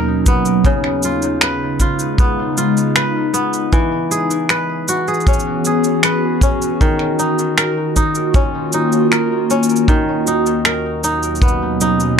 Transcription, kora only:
Already playing: B3 D#4 A#4
0.28 B3
0.66 C#3
1.05 F4
1.43 B4
1.81 F4
2.19 B3
2.58 F4
2.96 B4
3.34 B3
3.73 E3
4.11 G#4
4.50 B4
4.89 F#4
5.08 G#4
5.28 C#4
5.67 G#4
6.05 B4
6.43 C#4
6.81 D#3
7.19 D#4
7.58 A#4
7.96 D#4
8.35 C#4
8.74 D#4
9.12 A#4
9.51 C#4
9.88 D#3
10.28 D#4
10.66 A#4
11.04 D#4
11.42 B3
11.81 D#4

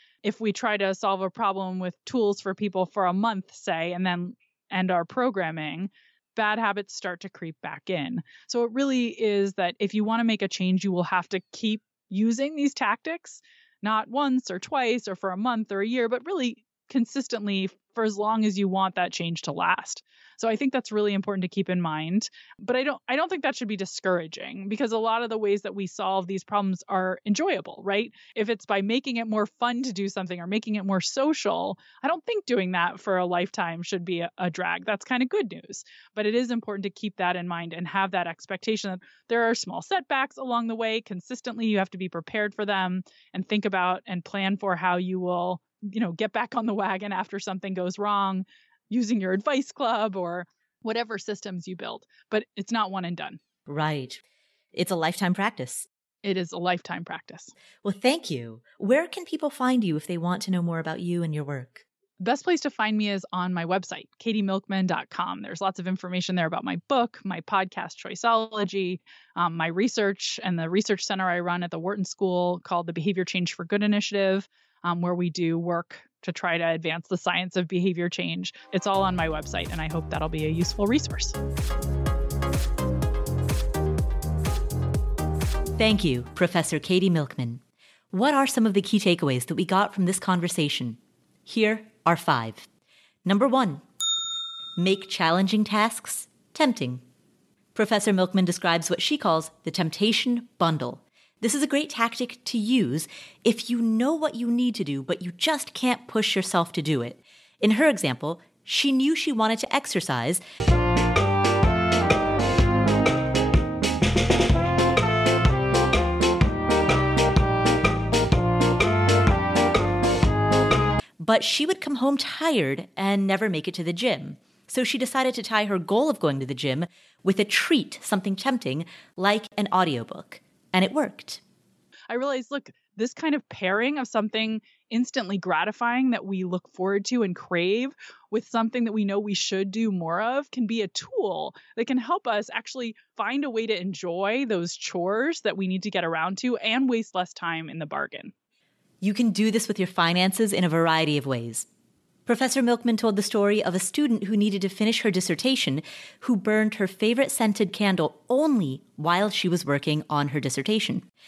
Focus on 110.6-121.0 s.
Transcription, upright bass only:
110.67 A#1
111.16 G2
111.63 F2
112.11 G1
112.58 G#1
113.06 C2
113.53 D#2
114.02 E1
114.49 F1
114.97 A1
115.45 C2
115.93 D2
116.41 D#2
116.88 C2
117.36 A#1
117.83 A1
118.32 A#1
118.79 G2
119.27 F2
119.75 G1
120.23 G#1
120.70 C2

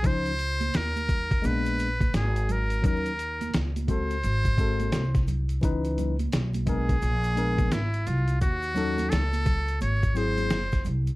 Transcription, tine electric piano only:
0.03 F3 C#4 D#4 C5
1.42 G#3 A#3 B3 D4
2.82 F#3 C#4 D#4 A#4
3.87 G#3 C4 F#4 A4
4.57 G#3 C4 F#4 A4
5.61 E3 C#4 D#4 B4
6.66 G#3 B3 D4 A#4
7.35 G#3 B3 D4 A#4
8.74 F#3 C#4 D#4 A4
10.14 F#3 C4 E4 G#4

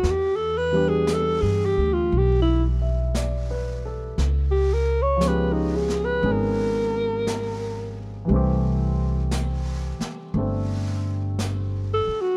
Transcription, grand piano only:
0.71 E3 G3 B3 D4
0.76 G4
2.82 E5
3.17 D5
3.51 B4
3.85 A4
5.17 F3 G#3
5.22 B3 C#4
5.28 G4
6.22 B3 C#4 D#4 G#4
8.25 E3 G3
8.31 A3 C4
8.36 G4
10.35 A3 C4 D4 A4

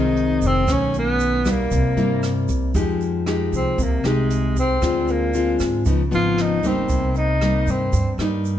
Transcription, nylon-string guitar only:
Already playing: C3 D#3 G#3 C4
0.68 B2 D#3 A3 C#4
1.45 G3 A#3 E4
1.72 C3
1.97 G3 A#3 E4
2.75 F3 G#3 D#4 G4
3.26 G#3 D#4 G4
3.79 C3
4.04 G#3 D#4 G4
4.82 D3 G#3 C4 F4
5.34 G#3 C4 F4
5.86 C#3 F3 B3 D#4
6.11 F3 B3 D#4
6.63 G3 A#3 D#4
6.90 C3
7.42 G3 A#3 D#4
7.94 G2
8.20 G3 A#3 D#4

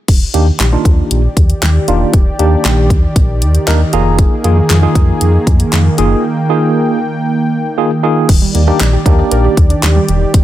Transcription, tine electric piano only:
0.34 A#3 D4 D#4 G4
0.59 D#4 G4
0.72 A#3 D4 D#4 F4
1.88 A#3 D4 D#4 F4
2.39 A#3 D4 D#4 G4
3.67 A#3 D4 D#4 A#4 D#5
3.93 A#3 D#4 F4 G#4 A#5
4.44 A#3 D#4 F4 G#4
4.70 F4 G#4
4.82 A#3 D#4 F4 G#4
5.98 A#3 D#4 F4 G#4
6.49 A#3 D#4 F4 G#4
7.77 A#3 D#4 F4 G#4
8.03 A#3 D#4 F4 G#4
8.54 D#4 G4
8.67 A#3 D4 D#4 G4
8.93 D#4 G4
9.06 A#3 D4 D#4 G4

